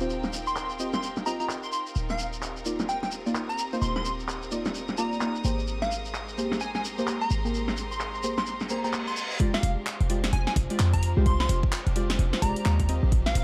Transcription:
Already playing: D#1 C4 D#4 F4 G4 A#4 F5 G5
0.01 C4 F4 G4 C5
0.10 shekere
0.23 snare, shekere
0.33 shekere
0.47 C6, shekere
0.56 clap, shekere
0.70 shekere
0.79 C4 F4 G4 D#5, shekere
0.93 C6, snare, shekere
1.03 shekere
1.16 snare, shekere
1.26 C4 F4 G4 D#5 A#5, shekere
1.40 C4 F4 G4 D#5 A#5, shekere
1.49 clap, shekere
1.63 C6, closed hi-hat, shekere
1.72 C6, shekere
1.87 shekere
1.95 D#1 C4 D#4, closed hi-hat, shekere
2.09 F5, snare, shekere
2.19 shekere
2.29 G4, shekere
2.42 clap, shekere
2.57 shekere
2.66 A#3 D#4 F4 D5, shekere
2.74 D#6
2.79 snare, closed hi-hat, shekere
2.89 G5, shekere
3.03 G5, snare, shekere
3.12 shekere
3.26 A#3 D#4 F4 D5, closed hi-hat, shekere
3.35 clap, shekere
3.49 A#5, closed hi-hat, shekere
3.58 shekere
3.73 A#3 D#4 F4 C5, shekere
3.82 D#1 C6, closed hi-hat, shekere
3.95 C6, snare, shekere
4.05 shekere
4.19 shekere
4.28 clap, shekere
4.42 closed hi-hat, shekere
4.51 A#3 D#4 F4 D5, shekere
4.65 snare, closed hi-hat, shekere
4.75 closed hi-hat, shekere
4.88 snare, shekere
4.98 A#3 D#4 F4 D5 A#5, shekere
5.12 closed hi-hat, shekere
5.21 A#3 D#4 F4 D5, clap, shekere
5.35 closed hi-hat, shekere
5.45 G#1 G#3 A#3 C4 G4 G#4 C5, closed hi-hat, shekere
5.59 shekere
5.67 closed hi-hat, shekere
5.80 F5 A#5, snare, shekere
5.90 C6, shekere
6.05 shekere
6.14 clap, shekere
6.28 closed hi-hat, shekere
6.38 A#3 G4 G#4 C5, shekere
6.52 snare, closed hi-hat, shekere
6.60 G#5, closed hi-hat, shekere
6.75 G#5, snare, shekere
6.85 shekere
6.98 A#3 G4 G#4 C5, closed hi-hat, shekere
7.07 clap, shekere
7.21 A#5, closed hi-hat, shekere
7.31 G#1, closed hi-hat, shekere
7.45 A#3 G4 G#4 A#4, shekere
7.54 closed hi-hat, shekere
7.68 snare, shekere
7.77 shekere
7.91 C6, shekere
8.00 clap, shekere
8.14 closed hi-hat, shekere
8.23 A#3 G4 G#4 C5, shekere
8.38 C6, snare, closed hi-hat, shekere
8.46 closed hi-hat, reverse cymbal, shekere
8.60 snare, shekere
8.70 A#3 G4 G#4 C5 A#5, shekere
8.84 A#3 G4 G#4 C5 A#5, closed hi-hat, shekere
8.93 clap, shekere
9.07 C6, shekere
9.17 C6, shekere
9.31 shekere
9.40 G#3 C4 D4 F4 G4 D5, kick, closed hi-hat
9.54 F5, snare
9.63 F1, open hi-hat
9.80 C5
9.86 clap
10.01 F1, closed hi-hat
10.10 G#3 F4 G4 D5, open hi-hat
10.24 snare, closed hi-hat
10.33 F1 G#5, closed hi-hat
10.47 G#5, snare
10.56 F1, kick, open hi-hat
10.70 G#3 F4 G4 D5, closed hi-hat
10.79 F2, clap
10.93 A#5, kick, closed hi-hat
11.03 open hi-hat
11.17 C2 G#3 F4 G4 C5
11.26 C6, kick, closed hi-hat
11.40 C6, snare
11.49 F1, open hi-hat
11.63 kick
11.72 clap
11.87 F1, closed hi-hat
11.96 G#3 F4 G4 D5, open hi-hat
12.10 snare, closed hi-hat
12.19 F1, closed hi-hat
12.33 snare
12.42 F1 G#3 F4 G4 D5 A#5, kick, open hi-hat
12.56 closed hi-hat
12.65 D#2 G#3 F4 G4 D5, clap
12.80 kick, closed hi-hat
12.89 D#3 A#3 C4 F4 G4 D#5, open hi-hat
13.03 A#1
13.12 kick, closed hi-hat
13.18 A#4
13.26 F5, snare
13.33 D#1 F5, open hi-hat

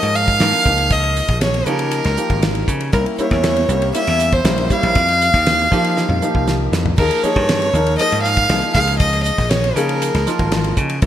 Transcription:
Already playing: F3 A#3 D#4 A#4 D#5
0.03 G#2, ride
0.15 F5, hi-hat pedal
0.28 kick, ride
0.40 G#2 F3 A#3 D#4 A#4, snare, hi-hat pedal, ride
0.53 ride
0.65 C#2 F3 A#3 D#4 G4, kick, hi-hat pedal
0.78 ride
0.90 D#5, kick, hi-hat pedal, ride
1.03 ride
1.16 hi-hat pedal
1.28 A#1, kick, ride
1.41 C#5, snare, hi-hat pedal, ride
1.54 ride
1.66 C#3 F3 A#3 D#4 G4 A#4, hi-hat pedal
1.79 ride
1.91 hi-hat pedal, ride
2.04 C#2, snare, ride
2.16 F3 A#3 D#4 G4, hi-hat pedal
2.29 G#1, kick, ride
2.42 snare, hi-hat pedal, ride
2.55 ride
2.68 C#3, kick, hi-hat pedal
2.81 ride
2.93 C2 G3 A#3 C#4 E4 A#4, kick, hi-hat pedal, ride
3.06 ride
3.17 G3 A#3 C#4 E4 C#5, muted slap bass stroke, hi-hat pedal
3.31 E2, kick, snare, ride
3.44 snare, hi-hat pedal, ride
3.56 ride
3.68 C2 G3 A#3 C#4 G4, hi-hat pedal
3.82 ride
3.94 G3 A#3 C#4 E4 E5, hi-hat pedal, ride
4.07 E2, snare, ride
4.19 hi-hat pedal
4.32 C5, kick, ride
4.44 A#1 G3 A#3 C#4 E4, snare, hi-hat pedal, ride
4.58 ride
4.69 G3 A#3 C#4 E4 F5, kick, hi-hat pedal
4.83 A#1, ride
4.95 F2, kick, hi-hat pedal, ride
5.08 ride
5.21 hi-hat pedal
5.34 D#2, kick, snare, ride
5.46 snare, hi-hat pedal, ride
5.59 ride
5.71 F3 A#3 D#4 G4, kick, hi-hat pedal
5.84 ride
5.97 snare, hi-hat pedal
6.09 F2, high tom
6.22 F3 A#3 D#4 G4, hi-hat pedal
6.34 C2, kick
6.47 snare, hi-hat pedal
6.72 F2, snare, hi-hat pedal
6.86 floor tom
6.97 D#2 F3 A#3 D#4 G#4 A#4, kick, crash
7.11 ride
7.23 F3 A#3 D#4 G#4 C#5, muted slap bass stroke, hi-hat pedal
7.36 G2, kick, ride
7.49 snare, hi-hat pedal, ride
7.62 ride
7.73 D#2 F3 A#3 D#4 A#4, hi-hat pedal
7.86 ride
7.98 F3 A#3 D#4 G#4 D#5, hi-hat pedal, ride
8.12 G#2, ride
8.22 F5, hi-hat pedal
8.37 kick, ride
8.49 C2 F3 A#3 D#4 G#4, snare, hi-hat pedal, ride
8.62 ride
8.74 C#2 F3 A#3 D#4 G#4 F5, kick, hi-hat pedal
8.87 ride
8.99 D#5, kick, hi-hat pedal, ride
9.13 ride
9.23 D#5, hi-hat pedal
9.38 A#1, kick, snare, ride
9.49 C#5, snare, hi-hat pedal, ride
9.64 ride
9.75 C#3 F3 A#3 D#4 G#4 A#4, hi-hat pedal
9.89 ride
10.02 hi-hat pedal, ride
10.14 C#2, snare, ride
10.26 F3 A#3 D#4 F4, snare, hi-hat pedal
10.39 G#1, kick, ride
10.52 snare, hi-hat pedal, ride
10.64 ride
10.77 C#3, kick, hi-hat pedal
10.89 ride
11.02 C2 A#3 C#4 E4 G4, kick, hi-hat pedal, ride

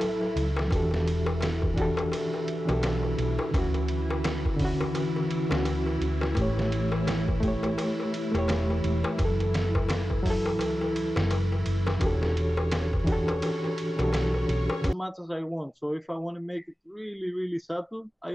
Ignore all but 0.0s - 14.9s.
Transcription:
Already playing: A1 F#3 E4 A4, swell
0.00 ride, darbuka tek
0.21 darbuka tek
0.36 C#2, ride
0.57 snare, darbuka tek
0.68 E1 E3 D4 E4, kick, darbuka tek
0.72 F#4 G4 A4, ride
0.91 snare, darbuka tek
1.07 ride
1.26 darbuka tek
1.41 snare, ride, darbuka tek
1.62 kick, darbuka tek
1.74 E3 D4 F#4, kick, ride
1.80 G4 A4
1.97 ride, darbuka tek
2.12 ride, darbuka tek
2.34 darbuka tek
2.48 ride
2.65 B1 E3 D4 F#4, ride, darbuka tek
2.71 G4 A4
2.83 snare, ride, darbuka tek
3.03 darbuka tek
3.18 B1, ride
3.39 darbuka tek
3.51 D2 D3 C#4, kick, ride, darbuka tek
3.59 F#4
3.74 ride, darbuka tek
3.88 ride
4.11 darbuka tek
4.24 snare, ride, darbuka tek
4.45 kick, darbuka tek
4.57 D3, kick, open hi-hat
4.61 C#4 F#4
4.81 darbuka tek
4.95 A1, ride, darbuka tek
5.16 darbuka tek
5.31 ride
5.49 D2 D3 C#4, snare, darbuka tek
5.56 F#4
5.65 ride, darbuka tek
5.86 darbuka tek
6.01 D2, ride
6.21 snare, darbuka tek
6.34 A1 A3, kick, ride, darbuka tek
6.38 G4 C#5
6.57 snare, darbuka tek
6.72 ride
6.92 darbuka tek
7.07 snare, ride, darbuka tek
7.28 kick, darbuka tek
7.40 A3 G4, kick, ride
7.48 C#5
7.63 ride, darbuka tek
7.78 ride, darbuka tek
8.00 darbuka tek
8.14 ride
8.31 E1 A3 G4, ride, darbuka tek
8.39 C#5
8.48 snare, ride, darbuka tek
8.70 darbuka tek
8.84 E1, ride
9.04 darbuka tek
9.17 F#1 F#3 E4, kick, ride, darbuka tek
9.25 A4
9.40 ride, darbuka tek
9.54 snare, ride
9.75 kick, darbuka tek
9.89 snare, ride, darbuka tek
10.10 kick, darbuka tek
10.23 F#3 E4, kick, open hi-hat
10.30 A4
10.46 darbuka tek
10.59 C#2, ride, darbuka tek
10.81 darbuka tek
10.96 ride
11.16 F#1, snare, darbuka tek
11.31 ride, darbuka tek
11.52 darbuka tek
11.66 F#1, ride
11.87 snare, darbuka tek
11.98 E1 E3 D4 F#4 C#5, kick, ride, darbuka tek
12.04 G4 A4
12.21 snare, darbuka tek
12.37 ride
12.57 darbuka tek
12.71 snare, ride, darbuka tek
12.93 kick, darbuka tek
13.04 E3 D4 F#4, kick, ride
13.10 G4 A4
13.28 ride, darbuka tek
13.42 ride, darbuka tek
13.64 darbuka tek
13.78 ride
13.96 B1 E3 D4 F#4, ride, darbuka tek
14.02 G4 A4
14.13 snare, ride, darbuka tek
14.34 darbuka tek
14.49 B1, ride
14.70 darbuka tek
14.81 D2 D3 C#4, kick, ride, darbuka tek
14.89 F#4

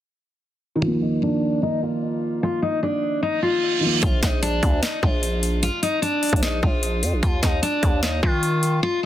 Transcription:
0.75 D#3
0.81 F3 F4
0.87 A#3
1.02 D#4
1.23 D4
1.63 D#4
1.83 F4
2.43 F4
2.62 D#4
2.83 D4
3.23 D#4, reverse cymbal
3.42 F4
3.80 D#3 F3
3.86 A#3
4.03 A#1 F4, kick, closed hi-hat
4.23 A#1 D#4, kick, snare, closed hi-hat
4.42 D4, closed hi-hat
4.63 D2, kick, closed hi-hat
4.82 D#4, snare, closed hi-hat
5.03 A#1 F4, kick
5.23 closed hi-hat
5.43 closed hi-hat
5.63 F4, closed hi-hat
5.83 D#4, closed hi-hat
6.02 D4, closed hi-hat
6.23 closed hi-hat, open hi-hat
6.29 A#1, kick, closed hi-hat
6.36 closed hi-hat
6.43 D#4, snare, closed hi-hat
6.63 A#1 F4, kick
6.83 closed hi-hat
7.03 F2, closed hi-hat
7.13 A#1
7.23 D#2 F4, kick, closed hi-hat
7.42 D#2 D#4, kick, snare, closed hi-hat
7.63 D4, closed hi-hat
7.83 D#2, kick, closed hi-hat
8.03 D#4, snare, closed hi-hat
8.23 D#3 F4, kick
8.43 closed hi-hat
8.63 closed hi-hat
8.83 F4

